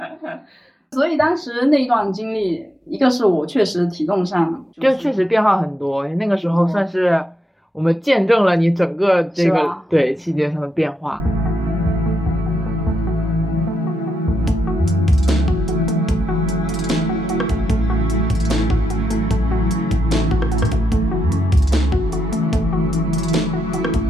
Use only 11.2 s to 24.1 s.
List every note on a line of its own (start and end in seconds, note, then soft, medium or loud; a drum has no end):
11.20 14.43 C#3 medium
11.20 14.44 E3 medium
11.20 14.44 F#3 medium
11.20 14.44 A3 medium
11.20 14.44 E4 medium
11.25 11.83 A1 loud
11.25 12.05 A3 loud
11.45 12.25 F#4 medium
11.86 12.24 A1 loud
12.06 12.65 A3 medium
12.26 12.84 G#1 loud
12.26 12.45 F#4 medium
12.46 13.06 F#4 medium
12.66 12.85 A3 medium
12.86 13.64 A1 loud
12.86 13.66 A3 loud
13.07 13.86 F#4 medium
13.67 14.27 A3 medium
13.87 14.06 F#4 medium
14.07 14.48 F#4 medium
14.27 14.47 A1 loud
14.27 14.46 A3 medium
14.47 14.79 F#1 loud
14.47 24.09 C#3 medium
14.47 17.66 E3 medium
14.47 17.66 F#3 medium
14.47 24.09 A3 medium
14.47 15.27 A3 medium
14.47 20.88 E4 medium
14.47 kick loud
14.47 closed hi-hat medium
14.67 15.47 F#4 medium
14.78 15.06 F#2 medium
14.88 closed hi-hat medium
15.08 15.47 C#2 loud
15.08 kick medium
15.08 closed hi-hat medium
15.13 closed hi-hat medium
15.18 closed hi-hat medium
15.23 closed hi-hat medium
15.28 15.87 A3 medium
15.28 snare loud
15.28 closed hi-hat medium
15.48 15.87 F#1 loud
15.48 15.67 F#4 medium
15.48 kick loud
15.68 16.27 F#4 medium
15.68 closed hi-hat medium
15.88 16.07 A3 medium
15.88 closed hi-hat medium
16.08 17.45 F#1 loud
16.08 16.88 A3 loud
16.08 kick loud
16.08 closed hi-hat medium
16.28 17.08 F#4 medium
16.49 closed hi-hat medium
16.69 closed hi-hat medium
16.74 closed hi-hat medium
16.79 closed hi-hat medium
16.84 closed hi-hat medium
16.89 17.49 A3 medium
16.89 snare loud
16.89 closed hi-hat medium
17.09 17.29 F#4 medium
17.29 17.70 F#4 medium
17.29 closed hi-hat medium
17.40 cross-stick loud
17.49 17.69 F#1 loud
17.49 17.68 A3 medium
17.49 kick medium
17.49 closed hi-hat medium
17.70 18.28 A1 loud
17.70 24.09 E3 medium
17.70 20.89 F#3 medium
17.70 18.49 A3 loud
17.70 kick loud
17.70 closed hi-hat medium
17.90 18.69 F#4 medium
18.10 closed hi-hat medium
18.30 18.69 A1 loud
18.30 kick medium
18.30 closed hi-hat medium
18.35 closed hi-hat medium
18.40 closed hi-hat medium
18.45 closed hi-hat medium
18.50 19.09 A3 medium
18.50 snare loud
18.50 closed hi-hat medium
18.70 19.28 G#1 loud
18.70 18.89 F#4 medium
18.70 kick loud
18.90 19.50 F#4 medium
18.90 closed hi-hat medium
19.10 19.29 A3 medium
19.10 closed hi-hat medium
19.31 19.69 A1 loud
19.31 20.10 A3 loud
19.31 kick loud
19.31 closed hi-hat medium
19.51 20.30 F#4 medium
19.71 closed hi-hat medium
19.91 20.30 A1 loud
19.91 kick medium
19.91 closed hi-hat medium
20.11 20.71 A3 loud
20.11 snare loud
20.11 closed hi-hat medium
20.31 20.63 A1 loud
20.31 20.50 F#4 medium
20.31 kick loud
20.42 cross-stick medium
20.52 20.92 F#4 medium
20.52 closed hi-hat medium
20.58 20.71 E3 loud
20.58 closed hi-hat medium
20.62 cross-stick loud
20.62 closed hi-hat medium
20.72 20.91 A1 loud
20.72 20.90 A3 medium
20.72 kick medium
20.72 closed hi-hat medium
20.92 21.23 F#1 loud
20.92 24.09 F#3 medium
20.92 21.71 A3 medium
20.92 24.09 E4 medium
20.92 kick loud
20.92 closed hi-hat medium
21.11 21.91 F#4 medium
21.22 21.51 F#2 medium
21.32 closed hi-hat medium
21.52 21.91 C#2 loud
21.52 kick loud
21.52 closed hi-hat medium
21.57 closed hi-hat medium
21.62 closed hi-hat medium
21.67 closed hi-hat medium
21.72 22.31 A3 medium
21.72 snare loud
21.72 closed hi-hat medium
21.92 22.31 F#1 loud
21.92 22.12 F#4 medium
21.92 kick loud
22.12 22.71 F#4 medium
22.12 closed hi-hat medium
22.32 22.51 A3 medium
22.32 closed hi-hat medium
22.52 23.90 F#1 loud
22.52 23.32 A3 loud
22.52 kick loud
22.52 closed hi-hat medium
22.73 23.52 F#4 medium
22.93 closed hi-hat medium
23.13 closed hi-hat medium
23.18 closed hi-hat medium
23.23 closed hi-hat medium
23.28 closed hi-hat medium
23.33 23.93 A3 medium
23.33 snare loud
23.33 closed hi-hat medium
23.53 23.73 F#4 medium
23.73 24.09 F#4 medium
23.73 closed hi-hat medium
23.84 cross-stick loud
23.94 24.09 F#1 loud
23.94 24.09 A3 medium
23.94 kick medium
23.94 closed hi-hat medium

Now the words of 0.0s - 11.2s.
所以当时那一段经历，一个是我确实体重上就确实变化很多，那个时候算是我们见证了你整个这个对细节上的变化。